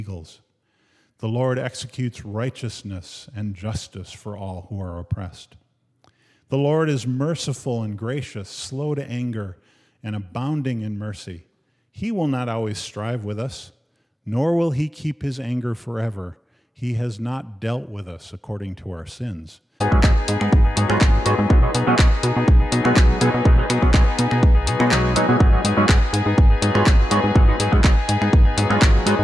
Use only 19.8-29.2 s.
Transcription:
Already playing: violin section G#4 B4 G#5
19.80 clean electric guitar F#3 B3 D#4 G#4
19.91 analog synth bass G#2, clav F#3 G#3 B3 C#4, clean electric guitar B3 G#4, kick
20.03 analog synth bass G#1, clean electric guitar F#3 B3 D#4 G#4, clav F#3 G#3 B3 D#4, kick, clap
20.15 clean electric guitar B3 D#4 G#4
20.28 analog synth bass G#2, open hi-hat
20.40 analog synth bass G#2, clean electric guitar B3 D#4 G#4, finger snap
20.52 analog synth bass G#1, kick
20.64 clean electric guitar B3 D#4 G#4
20.76 analog synth bass G#2, clean electric guitar F#3 B3 D#4 G#4, open hi-hat
20.89 analog synth bass G#2, clav F#3 G#3 B3 F4, clean electric guitar B3 D#4 G#4, finger snap
21.01 analog synth bass G#1, clean electric guitar F#3 B3 D#4 G#4, kick, clap
21.25 analog synth bass G#2, clean electric guitar F#3 B3 D#4 G#4, clav F#3 G#3 B3 F#4, open hi-hat
21.39 analog synth bass G#2
21.50 analog synth bass B1, clean electric guitar F#3 B3 D#4 G#4, clav F#3 G#3 B3 D#4, violin section D#4 B4 G#5, kick
21.62 clav F#3 G#3 B3 D#4, clean electric guitar B3 D#4 G#4
21.74 analog synth bass B2, clean electric guitar F#3 B3 D#4 G#4, open hi-hat
21.87 analog synth bass B2, clav F#3 G#3 B3 C#4, clean electric guitar B3 D#4 G#4
21.99 analog synth bass B1, clean electric guitar F#3 B3 D#4 G#4, clav B3 D#4, kick, clap
22.11 clean electric guitar B3 D#4 G#4
22.23 analog synth bass B2, open hi-hat
22.36 analog synth bass B2, clean electric guitar B3 D#4 G#4
22.48 analog synth bass B1, kick
22.60 clean electric guitar B3 D#4 G#4
22.71 analog synth bass B2, clean electric guitar F#3 B3 D#4 G#4, open hi-hat
22.84 analog synth bass B2, clav F#3 G#3 B3 F#4, clean electric guitar B3 D#4 G#4, finger snap
22.96 analog synth bass B1, clean electric guitar F#3 B3 D#4 G#4, kick, clap
23.20 analog synth bass B2, clean electric guitar F#3 B3 D#4 G#4, clav F#3 G#3 B3 G#4, open hi-hat
23.34 analog synth bass B2
23.45 analog synth bass B1, clean electric guitar F#3 B3 D#4 G#4, clav F#3 G#3 B3 D#4, kick
23.57 clav F#3 G#3 B3 D#4, clean electric guitar B3 D#4 G#4
23.69 analog synth bass B2, clean electric guitar F#3 B3 D#4 G#4, finger snap, open hi-hat
23.82 analog synth bass B2, clav F#3 G#3 B3 C#4, clean electric guitar D#4 G#4, kick
23.93 analog synth bass B1, clean electric guitar F#3 B3 D#4 G#4, clav F#3 G#3 B3 D#4, kick, clap
24.06 clean electric guitar B3 D#4 G#4
24.19 analog synth bass B2, open hi-hat
24.30 analog synth bass B2, clean electric guitar B3 D#4 G#4, finger snap
24.43 analog synth bass B1, kick
24.55 clean electric guitar B3 D#4 G#4
24.66 analog synth bass B2, clean electric guitar F#3 B3 D#4 G#4, open hi-hat
24.79 analog synth bass B2, clav F#3 G#3 B3 F#4, clean electric guitar B3 D#4 G#4, finger snap
24.91 analog synth bass B1, clean electric guitar F#3 B3 D#4 G#4, clap
25.15 analog synth bass B2, clean electric guitar F#3 B3 D#4 G#4, clav F#3 G#3 B3 D#4, open hi-hat
25.28 analog synth bass B2, clav F#3 G#3 B3 G#4
25.40 analog synth bass G#1, clav F#3 G#3 B3 D#4, clean electric guitar F#3 B3 D#4 G#4, violin section G#4 B4, kick
25.52 clav F#3 G#3 B3 D#4
25.64 analog synth bass G#2, clean electric guitar F#3 B3 D#4 G#4, open hi-hat
25.77 analog synth bass G#2, clav F#3 G#3 B3 C#4, clean electric guitar B3 D#4 G#4
25.89 analog synth bass G#1, clav F#3 G#3 B3 D#4, clean electric guitar F#3 B3 D#4 G#4, kick, clap
26.01 clean electric guitar B3 D#4 G#4
26.13 analog synth bass G#2, open hi-hat
26.26 analog synth bass G#2, clean electric guitar B3 D#4 G#4
26.38 analog synth bass G#1, kick
26.50 clean electric guitar B3 D#4 G#4
26.62 analog synth bass G#2, clean electric guitar F#3 B3 D#4 G#4, open hi-hat
26.75 analog synth bass G#2, clav F#3 G#3 B3 F4, clean electric guitar B3 D#4 G#4, finger snap
26.86 analog synth bass G#1, clean electric guitar F#3 B3 D#4 G#4, kick, clap
27.11 analog synth bass G#2, clean electric guitar F#3 B3 D#4 G#4, clav F#3 G#3 B3 F#4, open hi-hat
27.24 analog synth bass G#2
27.35 analog synth bass G#1, clean electric guitar F#3 B3 D#4 G#4, clav F#3 G#3 B3 D#4, kick
27.48 clav F#3 G#3 B3 D#4
27.59 analog synth bass G#2, clean electric guitar F#3 B3 D#4 G#4, open hi-hat
27.72 analog synth bass G#2, clav F#3 G#3 B3 C#4, clean electric guitar G#4, kick
27.84 analog synth bass G#1, clav F#3 G#3 B3 D#4, clean electric guitar F#3 B3 D#4 G#4, kick, clap
27.97 clean electric guitar B3 D#4 G#4
28.09 analog synth bass G#2, open hi-hat
28.21 analog synth bass G#2, clean electric guitar B3 D#4 G#4, finger snap
28.33 analog synth bass G#1, kick
28.45 analog synth bass G#2, clean electric guitar B3 D#4 G#4
28.57 analog synth bass G#2, clean electric guitar F#3 B3 D#4 G#4, open hi-hat
28.69 analog synth bass G#2, clav F#3 G#3 B3 F4, clean electric guitar B3 D#4 G#4, finger snap
28.81 analog synth bass G#1, clean electric guitar F#3 B3 D#4 G#4, kick, clap
29.06 analog synth bass G#2, clean electric guitar F#3 B3 D#4 G#4, clav F#3 G#3 B3 F#4, open hi-hat
29.19 analog synth bass G#2

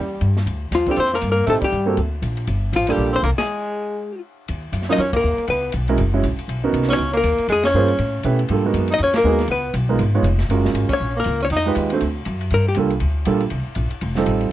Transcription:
Already playing: upright bass E2, tenor saxophone G3, hollow-body jazz guitar G4
0.21 upright bass G2, hi-hat pedal, ride
0.37 snare
0.46 upright bass D2, ride
0.71 upright bass D#2, tenor saxophone F3, hollow-body jazz guitar F4, snare, hi-hat pedal, ride
0.86 tenor saxophone G3, grand piano C4 D4 F4 A4, kick, ride
0.91 hollow-body jazz guitar G4
0.96 upright bass F2, tenor saxophone C4, hollow-body jazz guitar C5, ride
1.05 snare
1.13 tenor saxophone A#3, hollow-body jazz guitar A#4, snare
1.22 upright bass G2, hi-hat pedal, ride
1.31 tenor saxophone A#3, hollow-body jazz guitar A#4
1.46 upright bass A2, tenor saxophone A3, grand piano C4 D#4 G4 A4, hollow-body jazz guitar A4, ride
1.61 tenor saxophone G3, hollow-body jazz guitar G4, muted upright bass stroke, kick, ride
1.71 upright bass G2, hi-hat pedal
1.86 grand piano A#3 C4 F#4 A4
1.97 upright bass D2, ride
2.22 upright bass A#1, hi-hat pedal, ride
2.37 ride
2.47 upright bass G1, ride
2.73 upright bass A1, tenor saxophone F3, hollow-body jazz guitar F4, hi-hat pedal, ride
2.87 tenor saxophone G3, grand piano A#3 D4 F4 A4, hollow-body jazz guitar G4, ride
2.97 upright bass A#1
3.13 tenor saxophone C4, hollow-body jazz guitar C5
3.23 upright bass C2, tenor saxophone A#3, hollow-body jazz guitar A#4, hi-hat pedal, ride
3.38 tenor saxophone G#3, hollow-body jazz guitar G#4, snare, ride
4.48 upright bass D#2, ride
4.72 upright bass F#2, hi-hat pedal, ride
4.82 snare
4.89 grand piano F#3 C#4 D#4 F4 A#4, tenor saxophone D#4, hollow-body jazz guitar D#5, snare
4.98 upright bass F2, tenor saxophone C#4, hollow-body jazz guitar C#5, ride
5.13 tenor saxophone A#3, hollow-body jazz guitar A#4, kick, ride
5.23 upright bass D#2, hi-hat pedal
5.38 muted upright bass stroke, ride
5.47 upright bass C#2, tenor saxophone B3, hollow-body jazz guitar B4, ride
5.72 upright bass B1, hi-hat pedal, ride
5.88 grand piano G#3 C#4 E4 F#4 A#4, ride
5.98 upright bass F#1, ride
6.13 grand piano G#3 C#4 E4 F#4 C#5
6.23 upright bass A#1, hi-hat pedal, ride
6.38 muted upright bass stroke, ride
6.48 upright bass B1, ride
6.64 grand piano B3 C#4 D#4 F#4 A#4
6.73 upright bass C2, hi-hat pedal, ride
6.82 snare
6.88 grand piano B3 C#4 D#4 F#4 C#5, tenor saxophone C#4, snare, ride
6.93 hollow-body jazz guitar C#5
6.98 upright bass C#2, ride
7.13 tenor saxophone A#3, ride
7.17 hollow-body jazz guitar A#4
7.23 upright bass D#2, hi-hat pedal, ride
7.38 muted upright bass stroke, ride
7.48 upright bass F2, tenor saxophone G#3, ride
7.52 hollow-body jazz guitar G#4
7.63 tenor saxophone C#4, hollow-body jazz guitar C#5, snare, ride
7.73 upright bass G2, grand piano A#3 C#4 F4 G#4 C5, hi-hat pedal
7.88 ride
7.98 upright bass A2, ride
8.23 upright bass B2, grand piano A3 C#4 E4 G4 B4, hi-hat pedal, ride
8.39 ride
8.48 upright bass G#2, grand piano G3 A#3 D4 F4 A4, ride
8.66 grand piano G#3 B3 D#4 F#4 A#4
8.74 upright bass F#2, hi-hat pedal, ride
8.88 tenor saxophone D#4, ride
8.94 hollow-body jazz guitar D#5
8.98 upright bass F2, ride
9.02 tenor saxophone C#4, hollow-body jazz guitar C#5
9.13 tenor saxophone A#3, snare, ride
9.18 hollow-body jazz guitar A#4
9.24 upright bass D#2, grand piano G#3 B3 D#4 F#4 G#4, hi-hat pedal
9.39 snare, ride
9.48 upright bass C#2, tenor saxophone B3, hollow-body jazz guitar B4, ride
9.74 upright bass B1, hi-hat pedal, ride
9.89 grand piano G#3 B3 D#4 F4 A#4
9.99 upright bass G#1, ride
10.14 grand piano G#3 B3 D#4 F4 C#5
10.23 upright bass F1, hi-hat pedal, ride
10.39 snare, ride
10.49 upright bass F#1, grand piano G#3 C#4 F4 F#4 A#4, ride
10.65 snare
10.74 upright bass G#1, hi-hat pedal, ride
10.89 tenor saxophone C#4, muted upright bass stroke, kick, ride
10.93 hollow-body jazz guitar C#5
11.00 upright bass A#1
11.16 tenor saxophone A#3, hollow-body jazz guitar A#4
11.24 upright bass C#2, hi-hat pedal, ride
11.40 tenor saxophone C#4, ride
11.45 hollow-body jazz guitar C#5
11.50 upright bass F2, tenor saxophone D#4, ride
11.57 hollow-body jazz guitar D#5
11.66 grand piano G#3 D#4 F4 G4 B4
11.75 upright bass D#2, hi-hat pedal, ride
11.90 grand piano A3 C4 D4 F#4 C5, ride
12.00 upright bass D2, ride
12.25 upright bass F#2, hi-hat pedal, ride
12.41 ride
12.50 upright bass G2, hollow-body jazz guitar A#4, ride
12.68 hollow-body jazz guitar G4
12.74 upright bass C2, grand piano G3 A#3 D4 F4 A4, hi-hat pedal, ride
12.90 ride
13.00 upright bass D2, ride
13.25 upright bass A#1, grand piano G3 A#3 D4 F4 A4, hi-hat pedal, ride
13.40 ride
13.50 upright bass C2, ride
13.75 upright bass A#1, hi-hat pedal, ride
13.90 muted upright bass stroke, ride
14.01 upright bass F1, ride
14.15 grand piano G3 C4 D#4 F4 A4, snare
14.26 upright bass A1, hi-hat pedal, ride
14.40 ride

